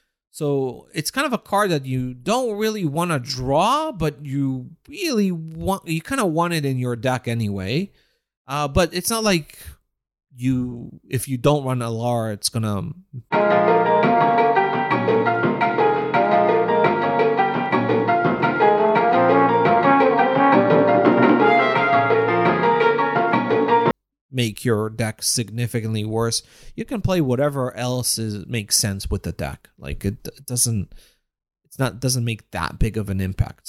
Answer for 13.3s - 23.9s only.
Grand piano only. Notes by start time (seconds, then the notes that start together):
13.33 F4 F5 F6
13.51 F3 F4 F5
13.85 A#3 A#4 A#5
14.03 F4 F5 F6
14.21 C#4 C#5 C#6
14.56 G3 G4 G5
14.91 C#4 C#5 C#6
15.26 F4 F5 F6
15.61 F4 F5 F6
15.79 G#3 G#4 G#5
16.15 F4 F5 F6
16.32 F3 F4 F5
16.68 A#3 A#4 A#5
16.85 F4 F5 F6
17.03 C#4 C#5 C#6
17.38 G3 G4 G5
17.73 C#4 C#5 C#6
18.08 F4 F5 F6
18.43 F4 F5 F6
18.61 G#3 G#4 G#5
18.96 F4 F5 F6
19.14 F3 F4 F5
19.48 A#3 A#4 A#5
19.66 F4 F5 F6
19.84 C#4 C#5 C#6
20.18 G3 G4 G5
20.53 C#4 C#5 C#6
20.88 F4 F5 F6
21.23 F4 F5 F6
21.41 G#3 G#4 G#5
21.59 C4 C5 C6
21.93 C#4 C#5 C#6
22.28 F3 F4 F5
22.62 A#3 A#4 A#5
22.98 C#4 C#5 C#6
23.15 F4 F5 F6
23.32 C#4 C#5 C#6
23.68 A#3 A#4 A#5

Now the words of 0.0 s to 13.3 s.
So it's kind of a card that you don't really want to draw, but you really want you kind of want it in your deck anyway. Uh, but it's not like you if you don't run Alara, it's gonna